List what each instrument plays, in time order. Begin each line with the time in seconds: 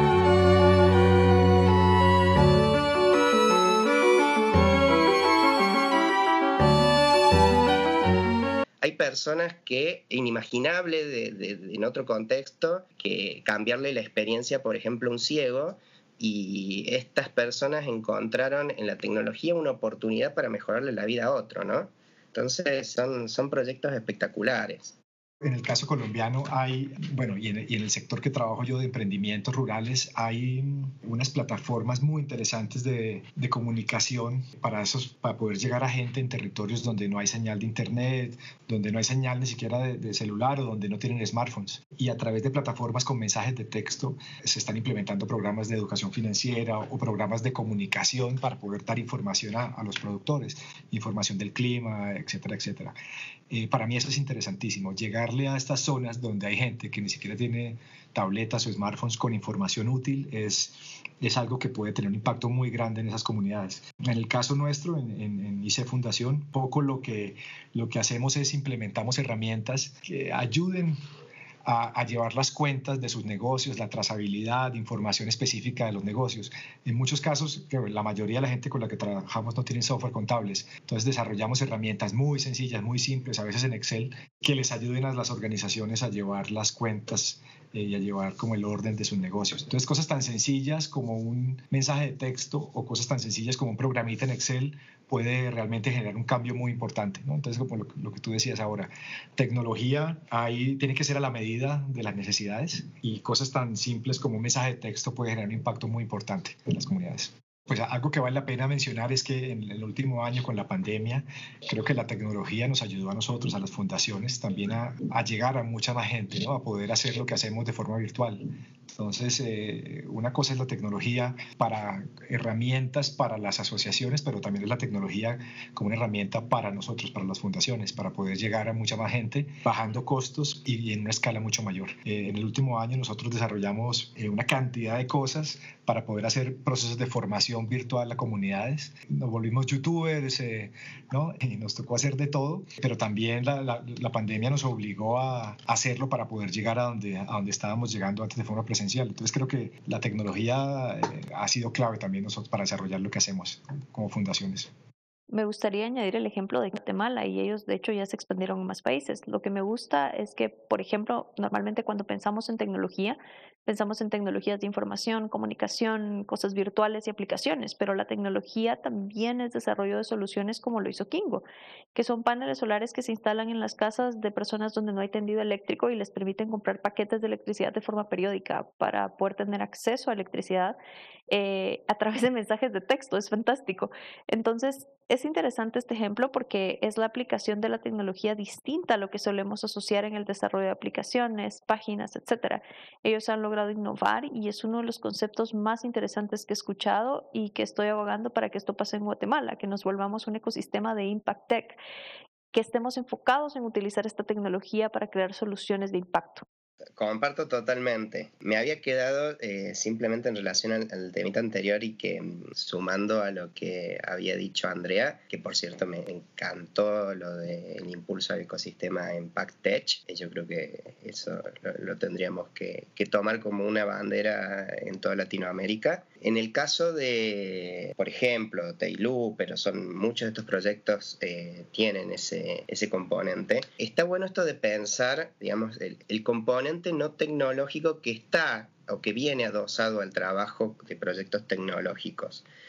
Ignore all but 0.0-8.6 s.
Already playing: cello D2, viola F#4, violin A4 G5
0.24 cello F#2, violin D5 F#5
0.59 violin A5
0.91 violin B4 G5
1.31 violin F#5
1.66 violin A4 B5
2.01 violin C#5
2.35 cello D2, viola F#3, violin D5 A5
2.55 viola A3
2.74 viola D4
2.95 viola F#4
3.13 viola D4, violin B4 E6
3.32 viola A3
3.49 viola F#3, violin A4
3.68 viola A3
3.85 viola D4, violin B4 D6
4.02 viola F#4
4.18 viola D4, violin A4
4.36 viola A3
4.53 cello E2, viola G3, violin C#5 C#6
4.72 viola C#4
4.88 viola E4, violin B4
5.08 viola G4
5.22 viola E4, violin A4
5.43 viola C#4
5.57 viola G3, violin G4
5.74 viola C#4
5.91 viola E4, violin G4 B5
6.09 viola G4
6.27 viola E4
6.42 viola C#4
6.60 cello D2, viola F#3, violin D5 A5
6.79 viola B3
6.97 viola D4
7.13 viola F#4
7.32 cello E2, viola G3, violin B4
7.51 viola B3
7.67 viola D4, violin G5
7.85 viola E4
8.03 cello F#2, viola F#3, violin A#4
8.24 viola A#3
8.42 viola C#4, violin C#5